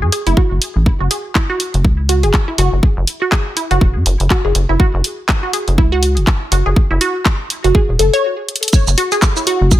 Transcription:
0.02 0.10 F#2 medium
0.02 0.07 G#4 medium
0.12 0.19 G#4 medium
0.12 open hi-hat medium
0.27 0.35 F#1 medium
0.27 0.34 E4 loud
0.27 open hi-hat soft
0.37 0.43 F#4 medium
0.37 kick loud
0.51 0.59 F#1 medium
0.62 open hi-hat medium
0.76 0.94 A1 medium
0.86 kick loud
1.00 1.08 F#1 loud
1.00 1.05 F#4 medium
1.11 1.17 G#4 medium
1.11 open hi-hat medium
1.35 1.39 E4 medium
1.35 kick loud
1.35 clap medium
1.50 1.57 F#4 loud
1.60 open hi-hat medium
1.74 1.86 F#1 medium
1.74 open hi-hat soft
1.85 2.25 C#2 medium
1.85 kick loud
2.09 2.16 F#4 medium
2.09 open hi-hat medium
2.23 2.31 F#1 medium
2.23 2.28 G#4 medium
2.23 open hi-hat soft
2.34 kick loud
2.34 clap medium
2.48 2.51 E4 medium
2.58 2.69 F#1 loud
2.58 2.68 F#4 loud
2.58 open hi-hat medium
2.72 2.81 F#1 medium
2.83 kick loud
2.97 3.05 F#1 loud
3.07 open hi-hat medium
3.22 3.26 F#4 medium
3.32 3.39 G#4 medium
3.32 kick loud
3.32 clap medium
3.57 3.61 E4 medium
3.57 open hi-hat medium
3.71 3.79 F#1 medium
3.71 3.78 F#4 loud
3.71 open hi-hat soft
3.81 3.97 E1 medium
3.81 kick loud
3.95 4.03 F#2 medium
4.06 4.17 F#1 medium
4.06 open hi-hat medium
4.20 4.28 F#1 medium
4.20 open hi-hat soft
4.30 4.37 F#4 medium
4.30 kick loud
4.30 clap medium
4.45 4.53 F#1 loud
4.45 4.49 G#4 medium
4.55 4.66 F#1 medium
4.55 open hi-hat medium
4.69 4.77 F#1 medium
4.69 4.72 E4 medium
4.80 4.89 F#4 loud
4.80 kick loud
4.94 5.02 F#1 loud
5.04 open hi-hat medium
5.29 kick loud
5.29 clap medium
5.43 5.48 F#4 medium
5.53 5.60 G#4 medium
5.53 open hi-hat medium
5.68 5.80 F#1 medium
5.68 open hi-hat soft
5.78 6.18 C#2 medium
5.78 5.82 E4 medium
5.78 kick loud
5.92 5.99 F#4 loud
6.03 open hi-hat medium
6.17 6.25 F#1 medium
6.17 open hi-hat soft
6.27 kick loud
6.27 clap medium
6.52 6.63 F#1 loud
6.52 6.58 F#4 medium
6.52 open hi-hat medium
6.66 6.74 F#1 medium
6.66 6.71 G#4 medium
6.76 kick loud
6.91 6.99 F#1 loud
6.91 6.93 E4 medium
7.01 7.11 F#4 loud
7.01 open hi-hat medium
7.26 kick loud
7.26 clap medium
7.50 open hi-hat medium
7.64 7.72 F#1 medium
7.64 7.69 F#4 medium
7.64 open hi-hat soft
7.75 7.81 G#4 medium
7.75 kick loud
7.89 7.97 E1 medium
7.99 8.10 F#1 medium
7.99 8.06 A4 medium
7.99 open hi-hat medium
8.13 8.18 C#5 loud
8.13 open hi-hat soft
8.49 closed hi-hat medium
8.56 closed hi-hat medium
8.63 closed hi-hat medium
8.68 closed hi-hat medium
8.73 kick loud
8.73 shaker medium
8.87 8.95 F#1 loud
8.87 shaker soft
8.98 9.04 F#4 medium
8.98 open hi-hat medium
9.12 9.17 G#4 medium
9.12 open hi-hat soft
9.12 shaker soft
9.22 kick loud
9.22 clap loud
9.22 shaker medium
9.36 9.39 E4 medium
9.36 shaker soft
9.47 9.57 F#4 loud
9.47 open hi-hat medium
9.61 9.73 F#1 medium
9.71 9.80 C#2 medium
9.71 kick loud
9.71 shaker medium

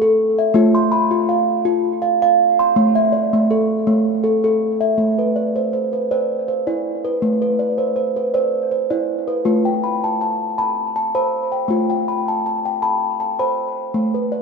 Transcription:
0.02 0.38 A4 medium
0.39 0.75 E5 medium
0.54 1.98 A3 loud
0.54 0.92 F4 medium
0.75 1.29 C6 medium
0.92 1.48 B5 medium
1.11 1.48 F4 medium
1.29 1.85 F5 medium
1.65 2.02 F4 medium
2.02 2.21 F5 medium
2.22 2.59 F5 medium
2.59 2.96 C6 medium
2.76 3.32 A3 medium
2.95 3.50 E5 medium
3.12 3.69 D5 medium
3.33 3.70 A3 medium
3.51 4.07 A4 medium
3.87 4.24 A3 medium
4.24 4.43 A4 medium
4.44 4.81 A4 medium
4.81 5.18 E5 medium
4.98 6.43 A3 medium
5.19 5.73 B4 medium
5.36 5.92 D5 medium
5.56 5.72 C5 medium
5.73 6.10 C5 medium
5.93 6.47 B4 soft
6.11 6.47 C5 medium
6.11 6.66 D5 medium
6.48 7.04 C5 medium
6.67 7.04 E4 medium
6.67 7.22 D5 medium
7.05 7.41 B4 medium
7.22 7.59 A3 medium
7.42 7.97 B4 medium
7.59 8.16 D5 medium
7.78 7.95 C5 medium
7.96 8.33 C5 medium
8.16 8.71 B4 medium
8.34 8.70 C5 medium
8.34 8.89 D5 medium
8.71 9.28 C5 soft
8.90 9.28 E4 medium
8.90 9.46 D5 medium
9.27 9.65 B4 medium
9.45 10.91 A3 medium
9.45 9.83 F4 medium
9.65 10.21 G5 medium
9.84 10.40 B5 soft
10.04 10.20 A5 medium
10.21 10.57 A5 medium
10.58 10.95 A5 medium
10.58 11.14 B5 medium
10.96 11.53 A5 medium
11.15 11.52 C5 medium
11.15 11.70 B5 soft
11.52 11.89 G5 soft
11.68 13.15 A3 medium
11.68 12.08 F4 medium
11.90 12.45 G5 soft
12.08 12.65 B5 soft
12.28 12.45 A5 medium
12.46 12.81 A5 soft
12.65 13.20 G5 soft
12.82 13.19 A5 medium
12.82 13.38 B5 medium
13.20 13.77 A5 soft
13.39 13.77 C5 medium
13.39 13.95 B5 medium
13.94 14.41 A3 medium
14.14 14.41 B4 medium
14.32 14.41 D5 medium

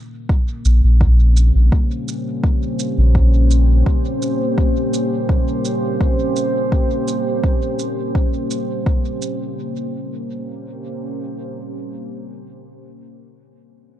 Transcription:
0.00 9.57 A#3 medium
0.00 9.58 C#4 medium
0.00 0.44 D#4 medium
0.00 9.58 G4 medium
0.00 9.58 C5 medium
0.29 kick loud
0.65 0.81 A#1 medium
0.65 shaker medium
0.84 1.51 A#1 medium
1.01 kick loud
1.37 shaker medium
1.55 1.70 A#1 medium
1.72 kick loud
2.08 shaker medium
2.44 kick loud
2.79 shaker medium
2.98 3.83 A#1 medium
3.15 kick loud
3.51 shaker soft
3.86 kick loud
4.22 shaker soft
4.58 kick loud
4.94 shaker soft
5.29 kick loud
5.65 shaker soft
6.01 kick loud
6.36 shaker soft
6.72 kick loud
7.08 shaker soft
7.44 kick loud
7.79 shaker soft
8.15 kick medium
8.51 shaker soft
8.86 kick medium
9.22 shaker soft
9.59 12.62 A#3 medium
9.69 12.73 C#4 medium
9.81 12.84 G4 medium
9.91 12.94 C5 medium

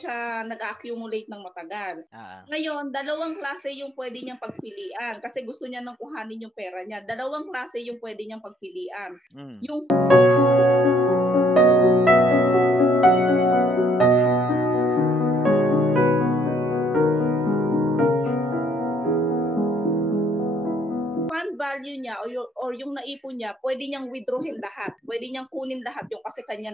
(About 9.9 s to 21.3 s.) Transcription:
9.90 10.12 C#3 soft
9.90 10.12 F#3 soft
9.90 10.12 G#3 soft
9.90 10.13 C#4 soft
9.90 10.12 B4 medium
9.90 10.10 C#5 medium
9.90 10.10 D#5 medium
10.10 12.02 B2 medium
10.10 11.57 C#5 medium
10.36 10.74 C#4 soft
10.58 10.98 F#4 soft
10.84 11.23 C#4 soft
11.08 11.47 F#3 soft
11.34 11.72 C#4 soft
11.56 11.95 B3 soft
11.56 12.05 D#5 medium
11.82 12.20 F#3 soft
12.07 12.45 B3 medium
12.07 13.03 E5 medium
12.31 12.69 C#4 medium
12.54 12.92 F#4 soft
12.79 13.17 C#4 soft
13.03 13.42 F#3 soft
13.03 13.99 F#5 medium
13.28 13.66 C#4 soft
13.52 13.90 B3 medium
13.77 14.00 F#3 soft
14.00 15.92 B2 medium
14.00 15.46 D#5 medium
14.25 14.64 B3 soft
14.49 14.88 D#4 soft
14.74 15.12 B3 soft
14.97 15.36 D#3 soft
15.20 15.60 B3 soft
15.45 15.86 G#3 soft
15.45 15.95 C#5 medium
15.72 16.11 D#3 soft
15.96 17.95 B2 soft
15.96 16.95 B4 medium
16.21 16.60 B3 soft
16.46 16.86 D#4 soft
16.71 17.11 B3 soft
16.95 17.36 D#3 soft
16.95 17.97 A#4 medium
17.20 17.62 B3 soft
17.47 17.88 G#3 soft
17.72 17.99 D#3 soft
17.99 20.09 C#3 soft
17.99 19.06 A#4 medium
18.26 18.68 B3 soft
18.52 18.95 E4 soft
18.79 19.22 B3 soft
19.05 19.49 E3 soft
19.05 21.18 G#4 soft
19.30 19.74 B3 soft
19.57 20.01 G#3 soft
19.85 20.28 E3 soft
20.12 20.55 G#3 soft
20.39 20.81 B3 soft
20.65 21.08 E4 soft
20.90 21.29 B3 soft
21.17 21.29 E3 soft

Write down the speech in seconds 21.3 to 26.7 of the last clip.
fund value niya or yung, or yung naipon niya, pwede niyang withdrawin lahat. Pwede niyang kunin lahat yung kasi kanya